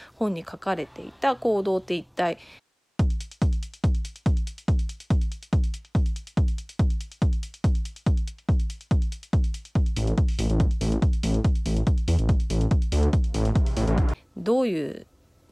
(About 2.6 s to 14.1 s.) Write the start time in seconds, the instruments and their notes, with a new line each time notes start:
2.99 kick, closed hi-hat
3.10 closed hi-hat
3.20 closed hi-hat
3.31 closed hi-hat
3.42 kick, closed hi-hat
3.52 closed hi-hat
3.63 closed hi-hat
3.74 closed hi-hat
3.84 kick, closed hi-hat
3.95 closed hi-hat
4.05 closed hi-hat
4.16 closed hi-hat
4.26 kick, closed hi-hat
4.37 closed hi-hat
4.47 closed hi-hat
4.58 closed hi-hat
4.68 kick, closed hi-hat
4.79 closed hi-hat
4.89 closed hi-hat
5.00 closed hi-hat
5.11 kick, closed hi-hat
5.22 closed hi-hat
5.32 closed hi-hat
5.43 closed hi-hat
5.53 kick, closed hi-hat
5.64 closed hi-hat
5.74 closed hi-hat
5.85 closed hi-hat
5.95 kick, closed hi-hat
6.06 closed hi-hat
6.16 closed hi-hat
6.27 closed hi-hat
6.37 kick, closed hi-hat
6.48 closed hi-hat
6.58 closed hi-hat
6.69 closed hi-hat
6.80 kick, closed hi-hat
6.90 closed hi-hat
7.01 closed hi-hat
7.12 closed hi-hat
7.22 kick, closed hi-hat
7.33 closed hi-hat
7.43 closed hi-hat
7.54 closed hi-hat
7.64 kick, closed hi-hat
7.75 closed hi-hat
7.85 closed hi-hat
7.96 closed hi-hat
8.06 kick, closed hi-hat
8.17 closed hi-hat
8.27 closed hi-hat
8.38 closed hi-hat
8.49 kick, closed hi-hat
8.60 closed hi-hat
8.70 closed hi-hat
8.81 closed hi-hat
8.91 kick, closed hi-hat
9.02 closed hi-hat
9.12 closed hi-hat
9.23 closed hi-hat
9.33 kick, closed hi-hat
9.44 closed hi-hat
9.54 closed hi-hat
9.65 closed hi-hat
9.75 kick, closed hi-hat
9.86 closed hi-hat
9.96 detuned saw bass A1, open hi-hat
10.07 closed hi-hat
10.18 kick, closed hi-hat
10.28 open hi-hat
10.39 detuned saw bass A1, open hi-hat
10.50 detuned saw bass A1, closed hi-hat
10.60 kick, closed hi-hat
10.71 closed hi-hat
10.81 detuned saw bass A1, open hi-hat
10.92 closed hi-hat
11.02 kick, closed hi-hat
11.13 closed hi-hat
11.23 detuned saw bass A1, open hi-hat
11.34 closed hi-hat
11.44 kick, closed hi-hat
11.55 closed hi-hat
11.65 detuned saw bass A1, open hi-hat
11.76 closed hi-hat
11.87 kick, closed hi-hat
11.98 closed hi-hat
12.08 detuned saw bass E2, open hi-hat
12.19 detuned saw bass A1, closed hi-hat
12.29 kick, closed hi-hat
12.40 closed hi-hat
12.50 detuned saw bass A1, open hi-hat
12.61 closed hi-hat
12.71 kick, closed hi-hat
12.82 closed hi-hat
12.92 detuned saw bass D2, open hi-hat
13.03 closed hi-hat
13.13 kick, closed hi-hat, riser
13.24 closed hi-hat
13.34 detuned saw bass A1, open hi-hat
13.45 closed hi-hat
13.56 kick, closed hi-hat
13.67 open hi-hat
13.77 detuned saw bass A1, open hi-hat
13.88 detuned saw bass A1, closed hi-hat
13.98 kick, closed hi-hat
14.09 closed hi-hat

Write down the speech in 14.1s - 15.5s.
どういう